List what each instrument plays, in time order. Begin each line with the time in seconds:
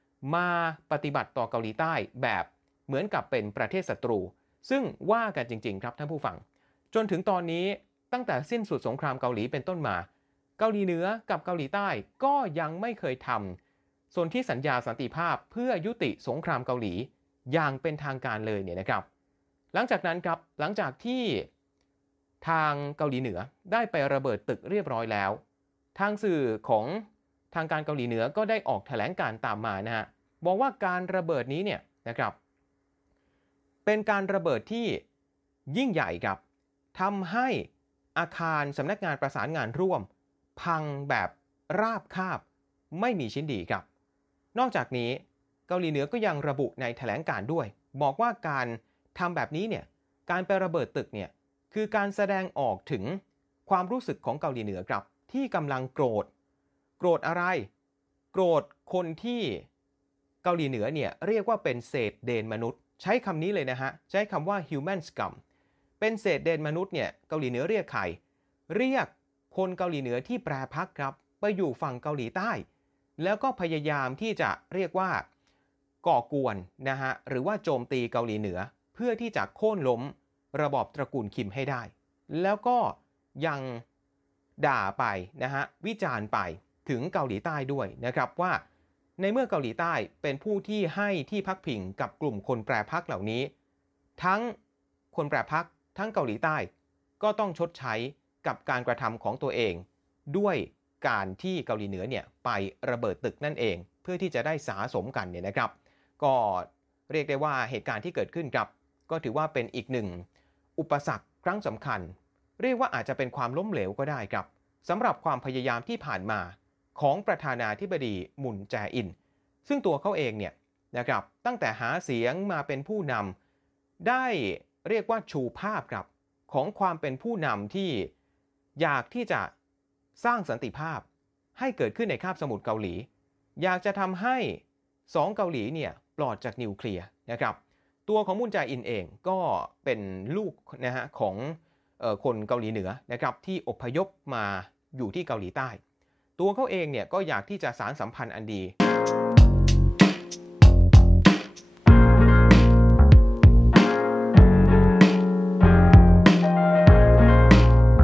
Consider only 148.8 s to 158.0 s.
Already playing: harp A#2 A#3 C#4 G#4 C5
149.07 shaker
149.37 fingered electric bass F#1, kick, closed hi-hat
149.68 closed hi-hat, shaker
150.00 cross-stick, snare, closed hi-hat
150.32 shaker
150.62 fingered electric bass F1, kick, closed hi-hat
150.93 fingered electric bass F1, kick, closed hi-hat, shaker
151.25 cross-stick, snare, closed hi-hat
151.56 shaker
151.86 fingered electric bass A#1, harp A#2 A#3 C#4 G#4, kick
151.90 harp C5
152.17 harp A#2 A#3 C#4 G#4
152.21 harp A#4
152.28 harp C5
152.51 cross-stick, snare
152.99 fingered electric bass C#2
153.12 kick
153.43 fingered electric bass A#1, kick
153.73 harp A#2 A#3 C#4 G#4, cross-stick, snare
153.77 harp C5
154.34 fingered electric bass F#1, harp F#3 C#4 E4 G#4, kick
154.38 harp A4
154.67 harp F#3 C#4 E4 G#4
154.71 harp A4
155.01 cross-stick, snare
155.60 fingered electric bass F1, harp F3 C4 D#4 G4
155.64 harp G#4
155.93 fingered electric bass F1, kick
156.26 cross-stick, snare
156.42 harp D#5 G5
156.56 harp F5
156.75 harp C5 D#5
156.86 fingered electric bass A#1, harp A#2 A#3 C#4 G#4, kick
156.90 harp C5
157.17 harp A#2 A#3 C#4 G#4
157.21 harp A#4
157.28 harp C5
157.51 cross-stick, snare
157.99 fingered electric bass C#2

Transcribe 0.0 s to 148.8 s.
มาปฏิบัติต่อเกาหลีใต้แบบเหมือนกับเป็นประเทศศัตรูซึ่งว่ากันจริง ๆ ครับท่านผู้ฟังจนถึงตอนนี้ตั้งแต่สิ้นสุดสงครามเกาหลีเป็นต้นมาเกาหลีเหนือกับเกาหลีใต้ก็ยังไม่เคยทำส่วนที่สัญญาสันติภาพเพื่อยุติสงครามเกาหลีอย่างเป็นทางการเลยเนี่ยนะครับหลังจากนั้นครับหลังจากที่ทางเกาหลีเหนือได้ไประเบิดตึกเรียบร้อยแล้วทางสื่อของทางการเกาหลีเหนือก็ได้ออกแถลงการตามมานะฮะบอกว่าการระเบิดนี้เนี่ยนะครับเป็นการระเบิดที่ยิ่งใหญ่ครับทำให้อาคารสำนักงานประสานงานร่วมพังแบบราบคาบไม่มีชิ้นดีครับนอกจากนี้เกาหลีเหนือก็ยังระบุในแถลงการด้วยบอกว่าการทำแบบนี้เนี่ยการไประเบิดตึกเนี่ยคือการแสดงออกถึงความรู้สึกของเกาหลีเหนือครับที่กำลังโกรธโกรธอะไรโกรธคนที่ เกาหลีเหนือเนี่ยเรียกว่าเป็นเศษเดนมนุษย์ ใช้คำนี้เลยนะฮะ ใช้คำว่า human scum เป็นเศษเดนมนุษย์เนี่ยเกาหลีเหนือเรียกใครเรียกคนเกาหลีเหนือที่แปรพักครับไปอยู่ฝั่งเกาหลีใต้แล้วก็พยายามที่จะเรียกว่าก่อกวนนะฮะหรือว่าโจมตีเกาหลีเหนือเพื่อที่จะโค่นล้มระบอบตระกูลคิมให้ได้แล้วก็ยังด่าไปนะฮะวิจารณ์ไปถึงเกาหลีใต้ด้วยนะครับว่าในเมื่อเกาหลีใต้เป็นผู้ที่ให้ที่พักพิงกับกลุ่มคนแปรพักเหล่านี้ทั้งคนแปรพักทั้งเกาหลีใต้ก็ต้องชดใช้กับการกระทำของตัวเองด้วยการที่เกาหลีเหนือเนี่ยไประเบิดตึกนั่นเอง เพื่อที่จะได้สาสมกันเนี่ยนะครับก็เรียกได้ว่าเหตุการณ์ที่เกิดขึ้นครับก็ถือว่าเป็นอีกหนึ่งอุปสรรคครั้งสำคัญเรียกว่าอาจจะเป็นความล้มเหลวก็ได้ครับสำหรับความพยายามที่ผ่านมาของประธานาธิบดีมุนแจอินซึ่งตัวเขาเองเนี่ยนะครับตั้งแต่หาเสียงมาเป็นผู้นำได้เรียกว่าชูภาพครับของความเป็นผู้นำที่อยากที่จะสร้างสันติภาพให้เกิดขึ้นในคาบสมุทรเกาหลีอยากจะทำให้สองเกาหลีเนี่ยปลอดจากนิวเคลียร์นะครับตัวของมุนจาอินเองก็เป็นลูกนะฮะของคนเกาหลีเหนือนะครับที่อพยพมาอยู่ที่เกาหลีใต้ตัวเขาเองเนี่ยก็อยากที่จะสารสัมพันธ์อันดี